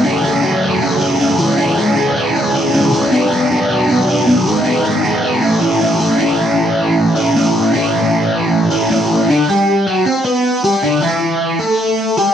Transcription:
X:1
M:4/4
L:1/8
Q:1/4=156
K:Dlyd
V:1 name="Overdriven electric guitar" clef=bass
[F,,C,F,A,C] [F,,C,F,A,C] [F,,C,F,A,C] [F,,C,F,A,C] [F,,C,F,A,C] [F,,C,F,A,C] [F,,C,F,A,C] [C,E,G,C] | [C,E,G,C] [C,E,G,C] [C,E,G,C] [C,E,G,C] [C,E,G,C] [C,E,G,C] [C,E,G,C] [C,E,G,C] | [B,,F,B,D] [B,,F,B,D] [B,,F,B,D] [B,,F,B,D] [B,,F,B,D] [B,,F,B,D] [B,,F,B,D] [G,,^D,G,B,^D] | [G,,^D,G,B,^D] [G,,D,G,B,D] [G,,D,G,B,D] [G,,D,G,B,D] [A,,E,A,CE] [A,,E,A,CE] [A,,E,A,CE] [A,,E,A,CE] |
[A,,E,A,CE]4- [A,,E,A,CE] [A,,E,A,CE] [A,,E,A,CE]2 | [A,,E,A,CE]4- [A,,E,A,CE] [A,,E,A,CE] [A,,E,A,CE]2 | [D,D] [=G,=G]2 [F,F] [=C=c] [B,B]2 [G,G] | [D,D] [E,E]3 [A,A]3 [=G,=G] |]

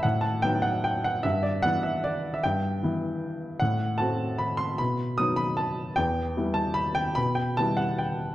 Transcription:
X:1
M:3/4
L:1/16
Q:1/4=150
K:Em
V:1 name="Grand piano"
f2 a2 g2 f2 g2 f2 | e2 d2 f2 e2 d3 e | g12 | f4 a4 b2 c'2 |
b4 ^d'2 b2 a4 | g6 a2 b2 g2 | b2 g2 a2 f2 g4 |]
V:2 name="Grand piano"
A,,4 [F,B,^D]8 | G,,4 [E,B,E]8 | G,,4 [E,B,E]8 | A,,4 [A,CF]8 |
B,,4 [F,B,^D]8 | E,,4 [G,B,E]8 | B,,4 [G,B,E]8 |]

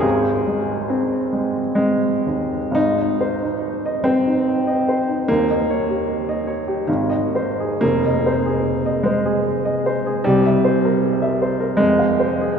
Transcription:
X:1
M:3/4
L:1/16
Q:1/4=73
K:Ab
V:1 name="Upright piano"
A,,,2 A,2 C2 A,2 C2 E,,2 | A,,, e c E2 e c E2 e c E | E,, e d G2 e d G A,,, e c A | F,,, e c A2 e c A2 e c A |
C,, =e c B2 e c B F,, f c A |]
V:2 name="Upright piano"
A8 A,4 | E6 C6 | B,8 E,4 | B,6 A,6 |
G,8 A,4 |]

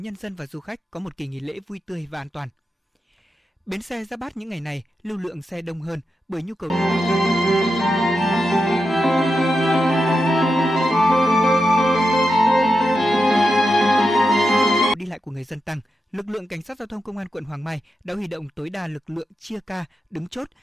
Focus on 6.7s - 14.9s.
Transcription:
X:1
M:3/4
L:1/16
Q:1/4=88
K:F
V:1 name="Violin"
c'6 b2 a3 g | g6 a2 b3 c' | d'6 c'2 b3 a | [K:Fm] a6 b2 c'3 d' |]
V:2 name="Violin"
G F G F G F G F G F G F | G E G E G E G E G E G E | A c A c A c A c A c A c | [K:Fm] F A F A F A F A F A F A |]
V:3 name="Viola"
G, B, G, B, G, B, G, B, G, B, G, B, | E C E C E C E C E C E C | A, C A, C A, C A, C A, C A, C | [K:Fm] A, C A, C A, C A, C A, C A, C |]
V:4 name="Cello" clef=bass
F,,12 | E,,12 | F,,12 | [K:Fm] A,,12 |]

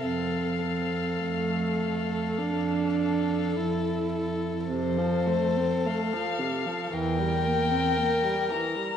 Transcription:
X:1
M:4/4
L:1/16
Q:1/4=52
K:F
V:1 name="Violin"
f12 z4 | c4 f4 g6 b2 |]
V:2 name="Violin"
A2 A4 A4 A4 A2 | A8 B8 |]
V:3 name="Viola"
C2 C2 A,4 D4 E4 | C, F, A, C A, F, C, F, E, G, B, C B, G, E, G, |]
V:4 name="Cello" clef=bass
F,,4 F,,4 F,,4 F,,4 | F,,4 z4 E,,4 z4 |]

